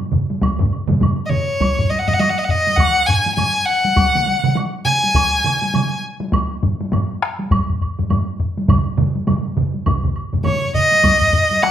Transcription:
0.12 taiko low-mid, taiko mid
0.30 taiko high
0.42 taiko, taiko high, high woodblock
0.59 taiko low-mid, taiko mid
0.73 high woodblock
0.89 taiko low-mid, taiko mid, taiko high
1.00 taiko low-mid, taiko mid, taiko high, high woodblock
1.26 violin D#5, taiko mid
1.30 violin C#5, taiko low-mid
1.61 taiko, taiko high, high woodblock
1.79 taiko low-mid
1.90 violin D#5, taiko high
1.99 violin F#5
2.08 violin D#5, taiko low-mid, taiko high
2.14 violin F#5
2.19 violin D#5, taiko high, high woodblock
2.30 violin F#5
2.38 violin D#5
2.44 violin F#5
2.49 violin D#5, taiko low-mid
2.67 taiko high
2.76 violin F#5, taiko, taiko high, high woodblock
3.06 violin G#5, taiko low-mid, high woodblock
3.26 taiko high
3.35 violin G#5, taiko low-mid, taiko high, high woodblock
3.65 violin F#5
3.85 taiko high
3.96 taiko, taiko high, high woodblock
4.15 taiko mid
4.26 taiko high
4.44 taiko mid, taiko high
4.55 taiko high, high woodblock
4.85 violin G#5, taiko mid
5.04 taiko high
5.14 taiko, taiko high, high woodblock
5.44 taiko mid, high woodblock
5.62 taiko high
5.74 taiko mid, taiko high, high woodblock
6.20 taiko high
6.32 taiko, taiko high, high woodblock
6.63 taiko low-mid, taiko high
6.81 taiko high
6.92 taiko low-mid, taiko high, high woodblock
7.22 taiko rim
7.39 taiko high
7.51 taiko, taiko low-mid, taiko high, high woodblock
7.70 taiko low-mid
7.81 taiko low-mid, high woodblock
7.99 taiko low-mid, taiko high
8.10 taiko low-mid, taiko high, high woodblock
8.40 taiko low-mid
8.57 taiko high
8.69 taiko, taiko low-mid, taiko mid, taiko high, high woodblock
8.98 taiko low-mid, taiko mid, taiko high
9.16 taiko high
9.27 taiko low-mid, taiko mid, taiko high, high woodblock
9.57 taiko low-mid, taiko mid
9.74 taiko high
9.86 taiko, taiko low-mid, taiko mid, taiko high, high woodblock
10.03 taiko low-mid, taiko mid
10.16 high woodblock
10.33 taiko low-mid, taiko mid, taiko high
10.44 violin C#5, taiko low-mid, taiko mid, taiko high, high woodblock
10.74 violin D#5, taiko low-mid, taiko mid
10.92 taiko high
11.04 taiko, taiko low-mid, taiko high, high woodblock
11.21 taiko low-mid
11.33 taiko low-mid
11.51 taiko high
11.62 violin F#5, taiko rim, taiko high, high woodblock

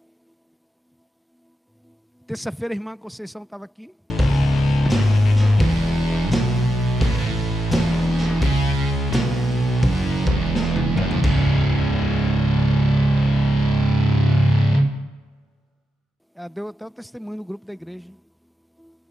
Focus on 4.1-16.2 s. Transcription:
4.18 fingered electric bass C#1, distorted electric guitar C#2, kick, open hi-hat
4.89 fingered electric bass G#1, distorted electric guitar G#2, snare, open hi-hat
5.36 snare
5.59 fingered electric bass E1, distorted electric guitar E2, kick, open hi-hat
6.30 fingered electric bass B1, distorted electric guitar B2, snare, open hi-hat
7.00 fingered electric bass A1, distorted electric guitar A2, kick, open hi-hat
7.71 fingered electric bass E1, distorted electric guitar E2, snare, open hi-hat
8.18 snare
8.42 fingered electric bass C#2, distorted electric guitar C#3, kick, open hi-hat
9.12 fingered electric bass B1, distorted electric guitar B2, snare, open hi-hat
9.83 fingered electric bass F#1, distorted electric guitar F#2, kick, open hi-hat
10.27 fingered electric bass E1, distorted electric guitar E2, kick
10.55 snare
10.76 high tom
10.96 fingered electric bass F#1, distorted electric guitar F#2, mid tom
11.11 floor tom
11.22 fingered electric bass C#1, distorted electric guitar C#2 G#2 C#3, kick, crash

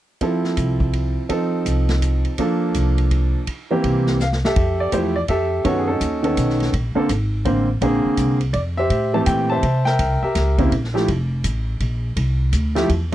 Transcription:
0.21 grand piano F3 C4 E4 A4, kick, ride
0.44 snare
0.57 upright bass C2, kick, hi-hat pedal, ride
0.80 kick
0.93 kick, ride
1.29 grand piano F3 C4 D#4 A4, kick, ride
1.65 upright bass C2, kick, hi-hat pedal, ride
1.89 snare, ride
2.02 kick, hi-hat pedal, ride
2.25 ride
2.38 grand piano F3 A#3 D4 A4, kick, ride
2.74 upright bass C2, kick, hi-hat pedal, ride
2.98 ride
3.11 kick, ride
3.47 kick, ride
3.71 grand piano E3 A#3 C4 G4
3.84 upright bass C2, kick, ride
4.07 snare
4.20 grand piano F5, snare, hi-hat pedal
4.32 snare
4.45 grand piano G4 A4 E5, snare
4.56 upright bass F2, kick, ride
4.80 grand piano D5
4.92 upright bass E2, grand piano F3 A3 E4 G4 C5, kick, hi-hat pedal, ride
5.16 grand piano D5
5.28 upright bass F2, grand piano G4 A4 E5, kick, ride
5.64 upright bass F#2, grand piano D#3 B3 C#4 F#4 A4 C#5, kick, ride
5.78 grand piano G#4
5.88 grand piano C#4 D#4 A4
6.00 upright bass D#2, kick, hi-hat pedal, ride
6.23 grand piano D#3 B3 C#4 A4, ride
6.37 upright bass B1, kick, hi-hat pedal, ride
6.49 snare
6.60 snare, ride
6.73 upright bass A#1, kick, ride
6.95 grand piano D3 A#3 C4 A4, muted upright bass stroke
7.09 upright bass G#1, kick, hi-hat pedal, ride
7.45 upright bass A1, grand piano D3 A#3 C4 C5, kick, ride
7.81 upright bass A#1, grand piano D3 A#3 C4 G#4, kick, ride
8.05 muted upright bass stroke
8.17 upright bass C2, kick, hi-hat pedal, ride
8.40 ride
8.53 upright bass F2, grand piano D5, kick, ride
8.77 grand piano G4 C5 E5
8.90 upright bass A2, kick, ride
9.14 grand piano E3 A3 C4 G4 A5
9.26 upright bass A#2, grand piano G5, kick, hi-hat pedal, ride
9.50 grand piano C5 E5 A5
9.63 upright bass C3, kick, ride
9.85 grand piano A#4 E5 G5, snare
9.99 upright bass C2, kick, ride
10.22 grand piano G4 A#4 E5, muted upright bass stroke
10.35 upright bass C#2, kick, snare, hi-hat pedal, ride
10.58 grand piano C#3 A#3 C4 E4, kick, ride
10.72 upright bass A#1, kick, ride
10.84 snare
10.94 grand piano F3 A3 E4 G4, snare
11.08 upright bass F1, kick, ride
11.44 upright bass A1, kick, hi-hat pedal, ride
11.80 upright bass A#1, kick, ride
12.16 upright bass C2, kick, ride
12.53 upright bass D2, kick, hi-hat pedal, ride
12.75 grand piano F3 A3 E4 G4, snare, ride
12.89 upright bass E2, kick, ride

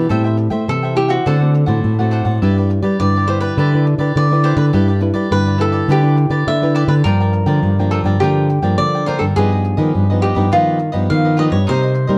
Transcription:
0.09 nylon-string guitar A2 G3 C4 E4, cavaquinho A4 C5 E5 G5
0.24 cavaquinho C5 E5 G5
0.37 muted cavaquinho stroke
0.50 nylon-string guitar A3, cavaquinho C5 E5 G5
0.68 nylon-string guitar C3 E3 G3 C4 E4, cavaquinho A4
0.83 cavaquinho C5 E5 G5
0.96 nylon-string guitar G3 C4 E4, cavaquinho G4 A4 C5 E5 G5
1.09 cavaquinho F#4 C5 E5 G5
1.26 nylon-string guitar D3 A3 C4 F#4, cavaquinho D4 A4 C5 D5 F#5
1.41 nylon-string guitar A3 C4 F#4
1.54 muted cavaquinho stroke
1.66 nylon-string guitar A2 A3 C4 F#4, cavaquinho C5 D5 F#5
1.84 nylon-string guitar A2
1.99 nylon-string guitar A3 C4 F#4, cavaquinho C5 D5 F#5
2.11 cavaquinho D4 C5 D5 F#5
2.25 nylon-string guitar A2, cavaquinho C5 D5 F#5
2.42 nylon-string guitar G2 G3 D4 E4 B4, cavaquinho E4 G4 B4 D5
2.58 cavaquinho G4 B4 D5
2.70 muted cavaquinho stroke
2.82 nylon-string guitar G3, cavaquinho G4 B4 D5
3.00 nylon-string guitar G2 D3 D4 E4 B4, cavaquinho D5
3.16 cavaquinho G4 B4 D5
3.27 nylon-string guitar D4 E4 B4, cavaquinho E4 G4 B4 C5 D5
3.41 cavaquinho G4 B4 D5
3.57 nylon-string guitar D3 G3, cavaquinho E4 G4 B4 D5
3.74 nylon-string guitar D4 E4 B4
3.86 muted cavaquinho stroke
3.98 nylon-string guitar D3, cavaquinho G4 B4 D5
4.16 nylon-string guitar D3 D4 E4 B4, cavaquinho D5
4.31 nylon-string guitar D4 E4 B4, cavaquinho G4 B4 D5
4.44 cavaquinho E4 G4 B4 C5 D5
4.57 nylon-string guitar D3, cavaquinho B4 D5
4.73 nylon-string guitar G2 G3 D4 E4 B4, cavaquinho E4 G4 B4 D5
4.88 cavaquinho G4 B4 D5
5.01 nylon-string guitar D4 E4 B4, muted cavaquinho stroke
5.14 nylon-string guitar G3, cavaquinho G4 B4 D5
5.31 nylon-string guitar G2 D3 D4 E4 B4, cavaquinho B4
5.46 cavaquinho G4 B4 D5
5.58 nylon-string guitar D4 E4 B4, cavaquinho E4 G4 A4 B4 D5
5.72 cavaquinho G4 B4 D5
5.88 nylon-string guitar D3 G3, cavaquinho E4 G4 B4 D5
6.03 nylon-string guitar D4 E4 B4
6.17 muted cavaquinho stroke
6.30 nylon-string guitar D3, cavaquinho G4 B4 D5
6.47 nylon-string guitar D3, cavaquinho E5
6.62 nylon-string guitar D4 E4 B4, cavaquinho G4 B4 D5
6.75 cavaquinho E4 G4 B4 D5
6.88 nylon-string guitar D3, cavaquinho G4 B4 D5
7.04 nylon-string guitar G2 F3 A#3 D4, cavaquinho F4 A#4 D5 G5
7.20 cavaquinho A#4 D5 G5
7.33 muted cavaquinho stroke
7.46 nylon-string guitar D3 F3 A#3 D4, cavaquinho A#4 D5 G5
7.63 nylon-string guitar G2 D3
7.79 nylon-string guitar F3 A#3 D4, cavaquinho A#4 D5 G5
7.91 cavaquinho F4 A4 A#4 D5 G5
8.04 nylon-string guitar G2 F3 A#3 D4, cavaquinho A#4 D5 G5
8.20 nylon-string guitar G2 D3 F3 A#3 D4, cavaquinho F4 G4 A#4 D5 G5
8.49 muted cavaquinho stroke
8.62 nylon-string guitar G2 F3 A#3 D4, cavaquinho A#4 D5 G5
8.78 nylon-string guitar D3, cavaquinho D5
8.95 cavaquinho A#4 D5 G5
9.06 nylon-string guitar F3 A#3 D4, cavaquinho F4 A#4 C5 D5 G5
9.19 nylon-string guitar G2, cavaquinho A4 A#4 D5 G5
9.36 nylon-string guitar G2 F3 B3 D#4, cavaquinho F4 G4 G#4 B4 D#5
9.52 cavaquinho G4 B4 D#5
9.64 muted cavaquinho stroke
9.77 nylon-string guitar D#3 F3 B3 D#4, cavaquinho G4 B4 D#5
9.95 nylon-string guitar G2
10.10 nylon-string guitar F3 B3 D#4, cavaquinho G4 B4 D#5
10.22 cavaquinho F4 G4 B4 D#5
10.35 nylon-string guitar G2 F3 B3 D#4, cavaquinho G4 B4 D#5
10.52 nylon-string guitar G2 D#3 F3 B3 D#4, cavaquinho F4 G4 B4 D#5
10.79 muted cavaquinho stroke
10.92 nylon-string guitar G2 F3 B3, cavaquinho G4 B4 D#5
10.96 nylon-string guitar D#4
11.10 nylon-string guitar G2 D#3, cavaquinho F5
11.25 cavaquinho G4 B4 D#5
11.37 nylon-string guitar F3 B3 D#4, cavaquinho F4 G4 B4 D#5
11.50 nylon-string guitar G2, cavaquinho G4 B4 C#5 D#5
11.67 nylon-string guitar C3 G3 A#3 D#4, cavaquinho D#4 A#4 C5 D#5
11.82 cavaquinho A#4 C5 D#5
11.95 muted cavaquinho stroke
12.07 nylon-string guitar G3 A#3 D#4, cavaquinho A#4 C5 D#5

